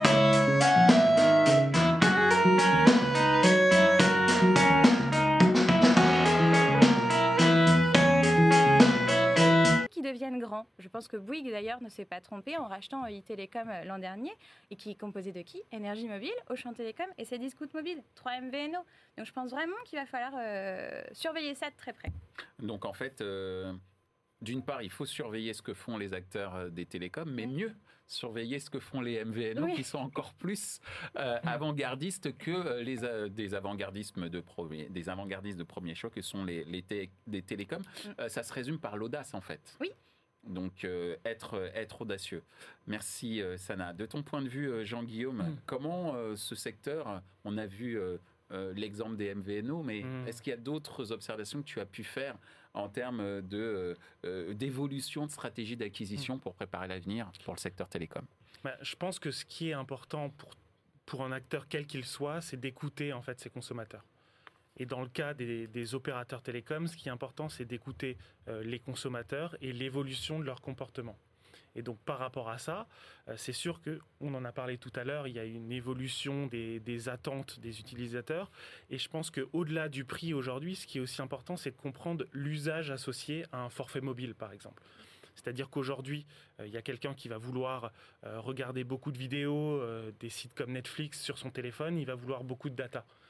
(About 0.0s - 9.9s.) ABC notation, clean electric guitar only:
X:1
M:7/8
L:1/8
Q:1/4=106
K:Elyd
V:1 name="Clean electric guitar"
E2 C2 D,2 E | F2 C2 D2 E | F2 C2 D2 E | C2 C2 E E2 |
C2 C2 E E2 |]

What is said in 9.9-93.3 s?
qui deviennent grands. Je pense que Bouygues d'ailleurs ne s'est pas trompé en rachetant euh, l'an dernier et qui est composé de qui? Énergie Mobile, Auchan Télécom et Cdiscount Mobile, 3 MVNO. Donc je pense vraiment qu'il va falloir surveiller ça de très près. Donc en fait d'une part, il faut surveiller ce que font les acteurs euh, des télécoms, mais mieux surveiller ce que font les MVNO, qui sont encore plus euh, avant-gardistes que euh, les des avant-gardismes de premier, des avant-gardistes de premier choc, que sont les, les des télécoms. Ça se résume par l'audace, en fait. Oui. Donc être, être audacieux. Merci Sana. De ton point de vue, Jean-Guillaume, mm. comment ce secteur, on a vu euh, l'exemple des MVNO, mais mm. est-ce qu'il y a d'autres observations que tu as pu faire en termes de, euh, d'évolution de stratégie d'acquisition pour préparer l'avenir pour le secteur télécom bah, Je pense que ce qui est important pour, pour un acteur quel qu'il soit, c'est d'écouter en fait ses consommateurs. Et dans le cas des, opérateurs télécoms, ce qui est important, c'est d'écouter euh, les consommateurs et l'évolution de leur comportement. Et donc par rapport à ça, euh, c'est sûr que on en a parlé tout à l'heure, il y a une évolution des, attentes des utilisateurs. Et je pense qu'au-delà du prix aujourd'hui, ce qui est aussi important, c'est de comprendre l'usage associé à un forfait mobile, par exemple. C'est-à-dire qu'aujourd'hui, euh, il y a quelqu'un qui va vouloir euh, regarder beaucoup de vidéos, des sites comme Netflix sur son téléphone, il va vouloir beaucoup de data.